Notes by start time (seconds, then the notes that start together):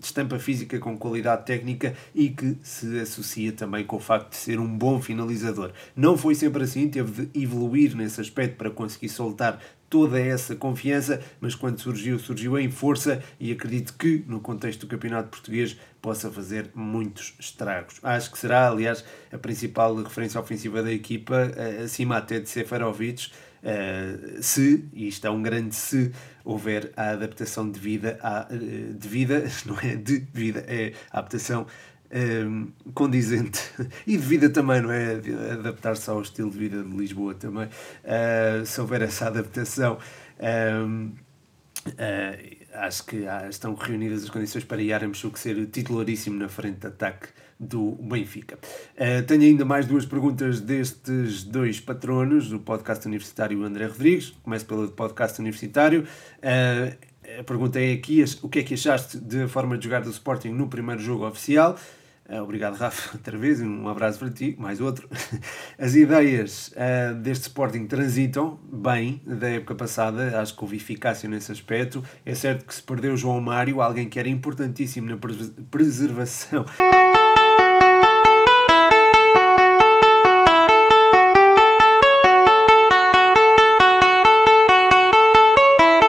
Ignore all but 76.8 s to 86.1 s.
Already playing: F#4
76.92 F#4
77.14 A4
77.36 A4
77.59 F#4
77.81 F#4
78.03 A4
78.25 A4
78.47 B4
78.69 E4
78.91 A4
79.14 A4
79.36 F#4
79.58 F#4
79.80 A4
80.03 A4
80.25 F#4
80.47 E4
80.69 A4
80.91 A4
81.13 F#4
81.35 G4
81.57 A4
81.80 A4
82.02 C#5
82.24 F#4
82.47 A4
82.68 A4
82.91 F#4
83.14 F#4
83.36 A4
83.58 A4
83.80 F#4
84.02 F#4
84.25 A4
84.47 A4
84.69 F#4
84.91 F#4
85.13 A4
85.35 A4
85.57 C#5
85.79 E4
86.02 A4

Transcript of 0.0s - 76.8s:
de estampa física com qualidade técnica e que se associa também com o facto de ser um bom finalizador. Não foi sempre assim, teve de evoluir nesse aspecto para conseguir soltar toda essa confiança, mas quando surgiu, surgiu em força e acredito que, no contexto do Campeonato Português, possa fazer muitos estragos. Acho que será, aliás, a principal referência ofensiva da equipa, eh, acima até de Seferovic, Uh, se, e isto é um grande se, houver a adaptação de vida, a, uh, de vida, não é de vida, é a adaptação um, condizente e de vida também, não é? Adaptar-se ao estilo de vida de Lisboa também, uh, se houver essa adaptação. Um, uh, acho que ah, estão reunidas as condições para Yaramchuk ser titularíssimo na frente de ataque do Benfica. Uh, tenho ainda mais duas perguntas destes dois patronos do podcast universitário André Rodrigues. Começo pelo podcast universitário. Uh, a pergunta é aqui: o que é que achaste da forma de jogar do Sporting no primeiro jogo oficial? Uh, obrigado, Rafa, outra vez. Um abraço para ti, mais outro. As ideias uh, deste Sporting transitam bem da época passada, acho que houve eficácia nesse aspecto. É certo que se perdeu João Mário, alguém que era importantíssimo na preservação